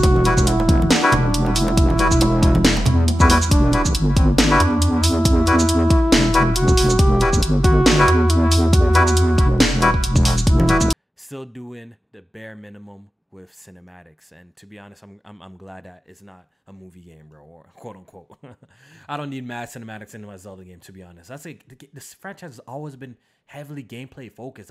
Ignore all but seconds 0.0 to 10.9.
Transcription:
Already playing: G3 E4 F#4 F#5
0.03 E1, kick, closed hi-hat, high bongo
0.16 high conga
0.25 G3 E4 F#4 B4, closed hi-hat
0.37 kick, high bongo, shaker
0.47 E4, closed hi-hat
0.60 high bongo
0.69 kick, closed hi-hat
0.82 E4, high conga
0.91 D4, snare, closed hi-hat, high bongo
1.03 G3 E4 F#4 B4
1.12 E1, closed hi-hat, high bongo, low conga
1.34 closed hi-hat
1.46 high bongo
1.56 E4, open hi-hat, shaker
1.68 high bongo
1.77 kick, closed hi-hat
1.90 high conga
1.99 E1 G3 E4 F#4 B4, closed hi-hat, high bongo
2.11 kick, shaker
2.21 closed hi-hat, high bongo
2.43 kick, closed hi-hat
2.55 high bongo, high conga
2.65 snare, closed hi-hat
2.77 high bongo
2.86 E2, closed hi-hat, low conga
3.08 closed hi-hat, high bongo
3.20 G3 E4 F#4 B4, kick, shaker
3.30 G3 E4 F#4 B4, open hi-hat, high bongo
3.42 shaker
3.51 E1 D4, kick, closed hi-hat
3.73 G3 E4 F#4 B4, closed hi-hat
3.85 kick, shaker
3.95 G1, closed hi-hat
4.17 C4, kick, closed hi-hat
4.38 D4, snare, closed hi-hat
4.51 G3 E4 F#4 B4
4.60 E2, closed hi-hat
4.82 closed hi-hat
5.04 E4, open hi-hat, shaker
5.25 kick, closed hi-hat
5.47 G3 E4 F#4 B4, closed hi-hat
5.59 shaker
5.69 closed hi-hat
5.90 kick, closed hi-hat
6.12 E1, snare, closed hi-hat
6.34 G3 E4 F#4 B4, closed hi-hat
6.56 F#4, closed hi-hat
6.68 kick, shaker
6.77 open hi-hat
6.90 shaker
6.99 E1 G4, kick, closed hi-hat
7.21 G3 E4 F#4 B4, closed hi-hat
7.33 kick, shaker
7.43 G1, closed hi-hat
7.64 F#4, kick, closed hi-hat
7.86 snare, closed hi-hat
7.98 G3 E4 F#4 B4
8.08 E2, closed hi-hat
8.30 E4, closed hi-hat
8.52 open hi-hat, shaker
8.73 F#4, kick, closed hi-hat
8.95 G3 E4 F#4 B4, closed hi-hat
9.07 shaker
9.17 closed hi-hat
9.38 E1, kick, closed hi-hat
9.60 snare, closed hi-hat
9.82 G3 E4 F#4 B4, closed hi-hat
9.94 kick
10.03 E1, closed hi-hat
10.16 kick, shaker
10.25 open hi-hat
10.38 shaker
10.47 E1 E4, kick, closed hi-hat
10.60 high conga
10.69 G3 E4 F#4 B4, closed hi-hat
10.81 kick, high bongo, shaker

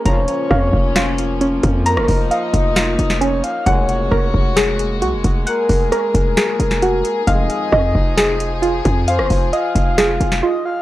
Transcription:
Already playing: A#3
0.05 F1 C#2 A#2 F3 C#4 C#5 A#5, kick, closed hi-hat
0.28 closed hi-hat
0.51 F2 F5, kick, cross-stick
0.73 F1, kick
0.96 F4, snare, closed hi-hat
1.18 closed hi-hat
1.41 C#4, closed hi-hat
1.63 F2, kick, closed hi-hat
1.86 D#4 A#4 A#5, closed hi-hat
1.97 F#1, cross-stick
2.08 F1, kick, open hi-hat
2.30 D#5 F5, closed hi-hat
2.54 F1, kick, closed hi-hat
2.76 F4, snare, closed hi-hat
2.99 F1, closed hi-hat
3.10 snare
3.21 C#4 C#5, closed hi-hat
3.44 F5, closed hi-hat
3.66 F1 C#2 A#2 G#3 F#4 C#5 F#5, kick, closed hi-hat
3.89 closed hi-hat
4.11 F1 A#4, kick, cross-stick
4.34 F1, kick
4.56 G#4, snare, closed hi-hat
4.79 closed hi-hat
5.02 C2 F#4, closed hi-hat
5.13 F1
5.24 F1, kick, closed hi-hat
5.47 G#4 A#4 F#5, closed hi-hat
5.69 F1, kick, open hi-hat
5.92 A#4, cross-stick, closed hi-hat
6.14 F1, kick, closed hi-hat
6.37 G#4, snare, closed hi-hat
6.60 F1, closed hi-hat
6.71 snare
6.82 F#4, closed hi-hat
7.05 closed hi-hat
7.27 F1 F2 D#3 F3 G#3 D#4 D#5 F5, kick, closed hi-hat
7.50 closed hi-hat
7.72 F2 D#5, kick, cross-stick
7.95 F1, kick
8.17 G#4, snare, closed hi-hat
8.40 closed hi-hat
8.62 F4, closed hi-hat
8.85 F2, kick, closed hi-hat
9.08 F4 C5 F5, closed hi-hat
9.19 F#1, cross-stick
9.30 F1, kick, open hi-hat
9.53 D#5 F5, closed hi-hat
9.75 F1, kick, closed hi-hat
9.98 G#4, snare, closed hi-hat
10.20 F1, closed hi-hat
10.32 snare
10.43 F4 D#5
10.65 F5

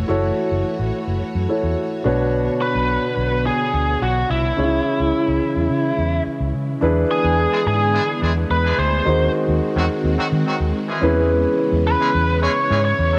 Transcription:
Already playing: E3 A3 F#4 C#5
0.08 F#1 E4 F#4 A4 C#5
0.51 F#1
0.79 A1
1.07 F#1
1.22 muted fingered electric bass stroke
1.35 F#2
1.49 E4 F#4 A4 C#5
1.63 E2
2.04 B1 B2 D3 B3 D4 F#4 B4 C#5
2.62 B4
2.75 B1
3.17 B1
3.47 G#4
3.74 D2
4.02 B1 F#4
4.30 C2 E4
4.57 C#2 C#3 E3 G#3 C#4 D#4 E4 G#4 C#5
4.64 E4
5.00 C#2
5.28 C#2
5.56 E2
5.70 C#3
5.98 E2
6.26 muted fingered electric bass stroke
6.40 C#2
6.54 C#3
6.81 E2 D3 E3 G#3 B3 D4 E4 G#4 B4
7.11 G#4
7.24 E2
7.52 E3 G#3 D4 G#4
7.66 G#2 G#4
7.94 E3 G#3 D4 G#4
8.22 E2 E3 G#3 D4 G#4
8.50 E2 B4
8.64 E3 G#3 D4 G#4
8.78 D2 C5
9.05 D#2 D#3 C4 D#4 F#4 G#4 C5
9.48 D#2
9.76 E2 D#3 F#3 C4 F#4
10.04 D#2
10.18 D#3 F#3 C4 F#4
10.32 D#3
10.46 D#3 F#3 C4 F#4
10.60 D#2
10.89 E3 G#3 C#4 G#4
11.02 E2 C#3 E3 B3 C#4 E4 G#4 B4
11.72 E2
11.87 B4
12.01 E3 G#3 C#4 G#4
12.15 E2
12.43 E3 G#3 C#4 G#4 C#5
12.71 G#2 E3 G#3 C#4 G#4
12.85 C#5
12.99 E2
13.13 F#3 A3 E4 A4

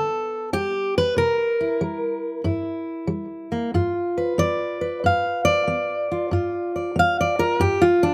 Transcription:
Already playing: D3 B3 A4
0.53 G3 G4
0.98 B4
1.16 C3 A#4
1.61 E4
1.81 G3
2.44 G2 E4
3.07 G3
3.52 A#3
3.74 G2 F4
4.18 B4
4.38 B3 D5
4.81 B4
5.04 G2 F5
5.45 D5
5.67 B3
6.12 F4
6.31 G2 F4
6.76 D5
6.96 B3 F5
7.21 D5
7.39 F4 A#4
7.60 G2 G4
7.82 F4
8.03 D4

